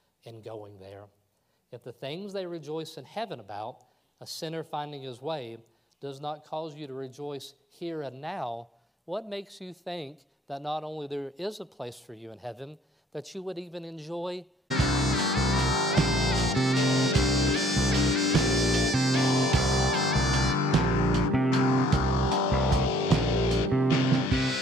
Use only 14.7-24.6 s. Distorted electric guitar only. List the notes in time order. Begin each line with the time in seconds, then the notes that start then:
14.79 G2 D3 G3
15.18 G2 D3 G3
15.58 G2 D3 G3
15.97 G2 D3 G3
16.77 G2 D3 G3
17.16 G2 D3 G3
17.56 G2 D3 G3
17.96 G2 D3 G3
18.36 G2 D3 G3
19.14 G2 D3 G3
19.53 G2 D3 G3
19.93 G2 D3 G3
20.34 G2 D3 G3
20.72 G2 D3 G3
21.52 G2 D3 G3
21.92 G2 D3 G3
22.31 G2 D3 G3
22.70 G2 D3 G3
23.10 G2 D3 G3
23.90 G2 D3 G3
24.30 C3 G3 C4